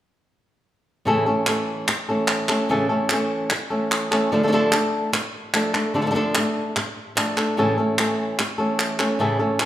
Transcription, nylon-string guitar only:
1.05 A2 C#3 E3 A3 C#4 A4
1.26 E3 A3 C#4 A4
1.46 E3 A3 C#4 A4
1.87 muted nylon-string guitar stroke
2.09 E3 A3 C#4 A4
2.49 E3 A3 C#4 A4
2.69 A2 C#3 E3 A3 C#4 A4
2.89 E3 A3 C#4 A4
3.10 E3 A3 C#4 A4
3.51 muted nylon-string guitar stroke
3.70 E3 A3 C#4 A4
4.11 E3 A3 C#4 A4
4.32 D3 F3 A3 D4 A4
4.43 F3 A3 D4 A4
4.48 F3 A3 D4 A4
4.52 D3 F3 A3 D4 A4
4.72 A3 D4 A4
5.13 muted nylon-string guitar stroke
5.54 F3 A3 D4 A4
5.74 A3 D4 A4
5.94 D3 F3 A3 D4 A4
6.01 F3 A3 D4 A4
6.06 F3 A3 D4 A4
6.11 D3 F3 A3 D4 A4
6.15 F3 A3 D4 A4
6.36 A3 D4 A4
6.76 muted nylon-string guitar stroke
7.15 F3 A3 D4 A4
7.37 A3 D4 A4
7.57 A2 C#3 E3 A3 C#4 A4
7.78 E3 A3 C#4 A4
7.99 E3 A3 C#4 A4
8.39 muted nylon-string guitar stroke
8.58 E3 A3 C#4 A4
8.99 E3 A3 C#4 A4
9.19 A2 C#3 E3 A3 C#4 A4
9.39 E3 A3 C#4 A4
9.59 E3 A3 C#4 A4

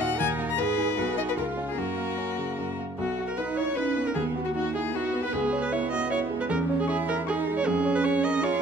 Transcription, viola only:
0.19 D#4
0.58 G#4
0.98 G#4
1.37 F4
1.77 A#3
2.99 F#4
3.28 A#4
3.37 B4
3.57 C#5
3.77 B4
4.07 A#4
4.15 G#4
4.46 F#4
4.55 F#4
4.75 G#4
4.94 F#4
5.23 B4
5.33 G#4
5.62 B4
5.72 C#5
5.91 D#5
6.11 C#5
6.41 B4
6.50 A#4
6.79 G#4
6.89 G#4
7.09 A#4
7.28 G#4
7.57 C#5
7.66 G#4
7.96 B4
8.05 C#5
8.24 D#5
8.43 C#5

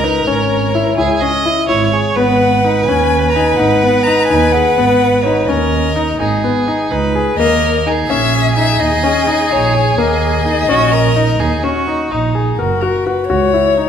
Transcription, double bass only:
Already playing: C#2
0.27 G#1
0.98 C#2
1.69 G#1
2.16 G#1
2.88 D#2
3.59 G#1
4.31 D#2
4.78 G#1
5.48 D#2
6.19 G#1
6.91 C#2
7.38 D#2
8.09 A#1
8.80 D#2
9.51 A#1
9.98 D#2
10.70 A#1
11.40 D#2
12.10 A#1
12.59 F#1
13.29 C#2

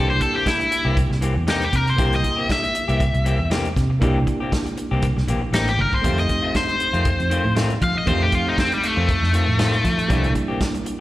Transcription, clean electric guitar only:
Already playing: E3 A#3 C4 G4
0.20 muted clean electric guitar stroke
0.34 A#3 C4 G4
0.45 muted clean electric guitar stroke
0.60 muted clean electric guitar stroke
0.71 muted clean electric guitar stroke
0.85 E3 A#3 C4 G4
1.10 muted clean electric guitar stroke
1.21 E3 A#3 C4 G4
1.35 muted clean electric guitar stroke
1.47 E3 A#3 C4 G4
1.72 muted clean electric guitar stroke
1.86 muted clean electric guitar stroke
1.98 E3 A#3 C4 G4
2.23 muted clean electric guitar stroke
2.36 A#3 C4 G4
2.49 muted clean electric guitar stroke
2.63 muted clean electric guitar stroke
2.74 muted clean electric guitar stroke
2.88 E3 A#3 C4 G4
3.14 muted clean electric guitar stroke
3.24 E3 A#3 C4 G4
3.39 muted clean electric guitar stroke
3.50 E3 A#3 C4 G4
3.76 muted clean electric guitar stroke
3.90 muted clean electric guitar stroke
4.01 E3 A#3 C4 G4
4.27 muted clean electric guitar stroke
4.40 A#3 C4 G4
4.52 muted clean electric guitar stroke
4.66 muted clean electric guitar stroke
4.77 muted clean electric guitar stroke
4.91 E3 A#3 C4 G4
5.17 muted clean electric guitar stroke
5.28 E3 A#3 C4 G4
5.42 muted clean electric guitar stroke
5.53 E3 A#3 C4 G4
5.78 muted clean electric guitar stroke
5.92 muted clean electric guitar stroke
6.03 D#3 A3 C4 F4
6.29 muted clean electric guitar stroke
6.42 A3 C4 F4
6.54 muted clean electric guitar stroke
6.68 muted clean electric guitar stroke
6.80 muted clean electric guitar stroke
6.93 D#3 A3 C4 F4
7.19 muted clean electric guitar stroke
7.30 D#3 A3 C4 F4
7.45 muted clean electric guitar stroke
7.55 D#3 A3 C4 F4
7.81 muted clean electric guitar stroke
7.95 muted clean electric guitar stroke
8.07 D#3 A3 C4 F4
8.32 muted clean electric guitar stroke
8.46 A3 C4 F4
8.71 muted clean electric guitar stroke
8.83 muted clean electric guitar stroke
8.96 D#3 A3 C4 F4
9.22 muted clean electric guitar stroke
9.33 D#3 A3 C4 F4
9.47 muted clean electric guitar stroke
9.58 D#3 A3 C4 F4
9.83 muted clean electric guitar stroke
9.97 muted clean electric guitar stroke
10.09 E3 A#3 C4 G4
10.35 muted clean electric guitar stroke
10.48 A#3 C4 G4
10.60 muted clean electric guitar stroke
10.75 muted clean electric guitar stroke
10.85 muted clean electric guitar stroke

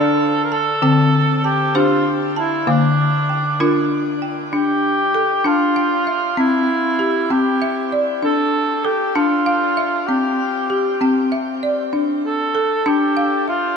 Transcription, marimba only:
Already playing: D4 A4 D5 F5
0.52 A5
0.82 D3 C4 G5
1.44 A5
1.75 D4 G4 C5
2.36 A5
2.67 D3 A#3 F5
3.29 G5
3.60 D4 F4 A#4
4.22 G5
4.53 D4
5.14 A4
5.44 D4 A5
5.76 F5
6.07 E5
6.37 C4
6.99 G4
7.30 C4 G5
7.62 E5
7.92 D5
8.23 D4
8.85 A4
9.15 D4 A5
9.46 F5
9.77 E5
10.09 C4
10.70 G4
11.01 C4 G5
11.32 E5
11.63 D5
11.93 D4
12.55 A4
12.86 D4 A5
13.17 F5
13.48 E5

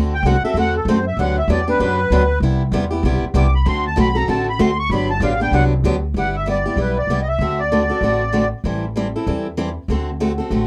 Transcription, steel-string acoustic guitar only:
Already playing: D3 A3 C4 F#4 A4
0.25 D3 A3 C4 F#4 A4
0.45 C4 F#4 A4
0.56 D3 A3 C4 F#4 A4
0.88 D3 A3 C4 F#4 A4
1.19 D3 F#3 B3 D4 G4
1.49 D3 F#3 B3 D4 G4
1.68 B3 D4 G4
1.80 D3 F#3 B3 D4 G4
2.12 D3 F#3 B3 D4 G4
2.42 C3 G3 B3 E4 G4
2.73 C3 G3 B3 E4 G4
2.91 B3 E4 G4
3.05 C3 G3 B3 E4 G4
3.34 C3 G3 B3 E4 G4
3.66 D3 A3 C4 F#4 A4
3.96 D3 A3 C4 F#4 A4
4.15 C4 F#4 A4
4.28 D3 A3 C4 F#4 A4
4.59 D3 A3 C4 F#4 A4
4.91 D3 F#3 B3 D4 G4
5.21 D3 F#3 B3 D4 G4
5.40 B3 D4 G4
5.53 D3 F#3 B3 D4 G4
5.85 D3 F#3 B3 D4 G4
6.16 G3 B3 E4 G4
6.46 G3 B3 E4 G4
6.66 B3 E4 G4
6.77 G3 B3 E4 G4
7.10 G3 B3 E4 G4
7.41 D3 A3 C4 F#4 A4
7.72 D3 A3 C4 F#4 A4
7.90 C4 F#4 A4
8.03 D3 A3 C4 F#4 A4
8.33 D3 A3 C4 F#4 A4
8.65 E3 G3 C4 E4 A4
8.96 E3 G3 C4 E4 A4
9.16 C4 E4 A4
9.27 E3 G3 C4 E4 A4
9.57 E3 G3 C4 E4 A4
9.89 D3 A3 C4 F#4 A4
10.20 D3 A3 C4 F#4 A4
10.38 C4 F#4 A4
10.51 D3 A3 C4 F#4 A4

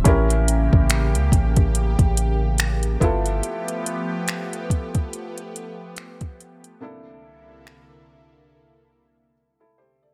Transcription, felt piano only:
0.04 C#4 E4 G4 A#4
3.00 B3 E4 F4 A4
6.80 C3 A#3 D4 E4 A4
9.60 E4 A4
9.78 G4 C5
10.03 A4 D5

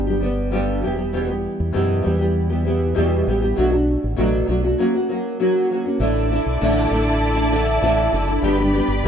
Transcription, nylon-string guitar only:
0.07 G3 B3 D4 G4
0.20 G3 B3 D4 G4
0.51 G2 D3 G3 B3 D4 G4
0.82 E3 G3 B3 G4
0.95 E3 G3 B3 G4
1.13 E2 B2 E3 G3 B3 G4
1.28 E3 G3 B3 G4
1.73 E2 B2 E3 B3 G4
2.02 E3 G3 B3 G4
2.19 E3 G3 B3 G4
2.50 E3 G3 B3 G4
2.65 E3 G3 B3 G4
2.94 E2 B2 E3 G3 B3 G4
3.26 E3 G3 B3 G4
3.41 E3 G3 B3 G4
3.56 B2 F#3 A3 D4 F#4
3.71 A3 D4 F#4
4.16 B2 F#3 A3 D4 F#4
4.47 F#3 A3 D4 F#4
4.64 A3 D4 F#4
4.78 F#3 A#3 C#4 F#4
4.95 A#3 C#4 F#4
5.09 F#3 A#3 C#4 F#4
5.40 F#3 A#3 C#4 F#4
5.70 F#3 A#3 C#4 F#4
5.84 A#3 C#4 F#4
6.00 A2 D3 A3 D4 E4
6.30 D3 A3 D4 E4
6.61 A2 D3 A3 D4 E4
6.90 D3 A3 D4 E4
7.34 A3 D4 E4
7.51 D3 A3 D4 E4
7.82 A2 D3 A3 D4 E4
8.12 D3 A3 D4 E4
8.27 A3 D4 E4
8.42 G2 D3 G3 B3 D4 G4
8.59 G3 B3 D4 G4
8.74 G3 B3 D4 G4

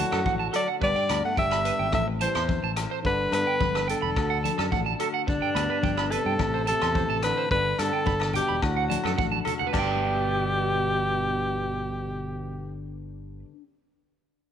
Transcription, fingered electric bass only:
0.12 F#2
0.26 A1
0.82 G1
1.10 D2
1.37 G1
1.79 G#1
1.93 A1
2.35 E2
2.63 A1
3.04 G1
3.32 G2
3.60 G1
4.03 E1
4.17 D2
4.58 F#2
4.72 A1
5.28 G1
5.55 D2
5.83 G1
6.25 G2
6.39 A1
6.82 E2
7.09 A1
7.51 G1
7.79 G2
8.07 G1
8.50 E1
8.63 D2
9.04 F#2
9.18 A1
9.74 G1

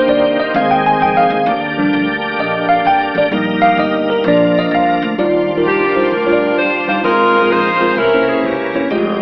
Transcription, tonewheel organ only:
Already playing: D#3 A#3 C4 G4
0.56 D#3 G#3 C4 G#4
1.48 D3 A#3 D4 G4
3.33 G3 A#3 D#4 A#4
4.23 F3 A#3 D4 A#4
5.18 F3 F#3 D4 F4
5.24 G3
7.04 F3 A#3 C4 G#4
7.97 C3 E3 C#4 A#4
8.90 F3 G3 D#4 G5
8.96 G#3

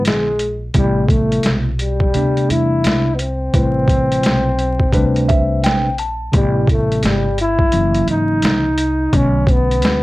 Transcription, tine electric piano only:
Already playing: D3 F3 G#3 B3 E4
0.75 C3 G3 A3 B3 E4
2.14 C3 G3 A3 B3 D4
3.53 C3 G3 A3 E4 B4
4.93 C3 G3 A3 D4 B4
5.29 E5
5.64 G5
5.99 A5
6.32 C3 G3 A3 B3 E4
7.72 C#3 E3 F#3 A#3 C#4
9.13 D3 F#3 A3 B3 C#4

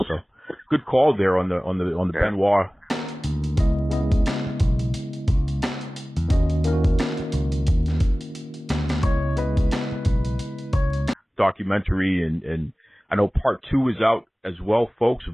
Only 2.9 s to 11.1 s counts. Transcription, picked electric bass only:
3.24 D2
3.58 C#2
4.46 muted picked electric bass stroke
4.61 B1
5.28 C#2
6.17 E2
6.31 D#2
7.19 muted picked electric bass stroke
7.34 C#2
7.68 D#2
8.70 D2
9.04 C#2
9.92 muted picked electric bass stroke
10.06 B1
10.74 C#2

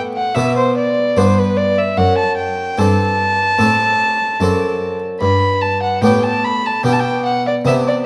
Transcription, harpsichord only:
Already playing: A2 B3 D4 B4
0.35 B2 B3 D4 B4
1.17 G2 B3 D4 B4
1.98 F#2
2.78 G2 C4 D4 A4
3.58 A2 C4 D4 A4
4.40 F#2 C4 D4 A4
5.21 G2
6.02 A2 B3 D4 G4
6.83 B2 B3 D4 G4
7.65 C3 B3 D4 G4

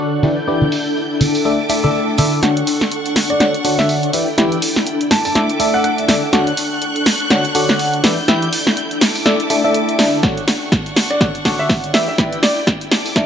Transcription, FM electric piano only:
Already playing: D3 D4 F#4 A4 C#5 D5
0.23 E3 D4 E4 G4 B4 D5
0.48 E3 D4 E4 G4 B4 D5
1.45 A3 D4 E4 A4 D5 E5
1.70 A3 D4 E4 A4 D5 E5
1.84 A3 D4 E4 A4 D5 E5
2.18 D3 D4 E4 A4 D5 E5
2.43 D3 F#4 A4 C#5 D5 F#5
3.40 D3 F#4 A4 C#5 D5 F#5
3.65 D3 F#4 A4 C#5 D5 F#5
4.13 E3 E4 G4 B4 D5 E5
4.38 E3 E4 G4 B4 D5 E5
5.35 A3 D4 E4 A4 D5 E5
5.60 A3 D4 E4 A4 D5 E5
6.08 D3 D4 E4 A4 D5 E5
6.33 D3 F#4 A4 C#5 D5 F#5
7.30 D3 F#4 A4 C#5 D5 F#5
7.55 D3 F#4 A4 C#5 D5 F#5
8.04 E3 E4 G4 B4 D5 E5
8.28 E3 E4 G4 B4 D5 E5
9.26 A3 D4 E4 A4 D5 E5
9.50 A3 D4 E4 A4 D5 E5
9.64 A3 D4 E4 A4 D5 E5
9.99 D3 D4 E4 A4 D5 E5
10.23 D3 F#4 A4 C#5 D5 F#5
11.21 D3 F#4 A4 C#5 D5 F#5
11.45 D3 F#4 A4 C#5 D5 F#5
11.94 E3 E4 G4 B4 D5 E5
12.18 E3 E4 G4 B4 D5 E5
13.16 A3 D4 E4 A4 D5 E5

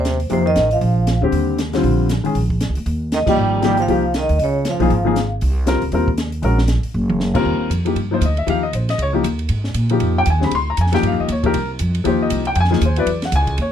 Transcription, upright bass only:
Already playing: D#2
0.30 F2
0.56 A1
0.81 A#1
1.22 D2
1.32 D#2
1.83 A#1
2.24 muted upright bass stroke
2.35 A#1
2.69 C#2
2.77 D2
2.86 D#2
3.27 D#2
3.37 G#1
3.88 C2
4.29 D2
4.39 C#2
4.80 B1
4.90 G#1
5.42 C2
5.82 C#2
5.92 D#2
6.43 A#1
6.84 muted upright bass stroke
6.94 F#1
7.35 C#2
7.45 D#2
7.60 muted upright bass stroke
7.70 F2
7.95 G2
8.21 D2
8.47 D#2
8.73 A#1
8.98 C#2
9.24 D#2
9.49 G#2
9.74 A#2
10.00 F2
10.26 D#2
10.51 D2
10.77 F2
11.03 G2
11.12 F2
11.20 D#2
11.28 D#2
11.54 C2
11.80 F2
12.05 D#2
12.30 C2
12.56 F2
12.81 D#2
13.06 E2
13.32 C#2
13.58 D#2

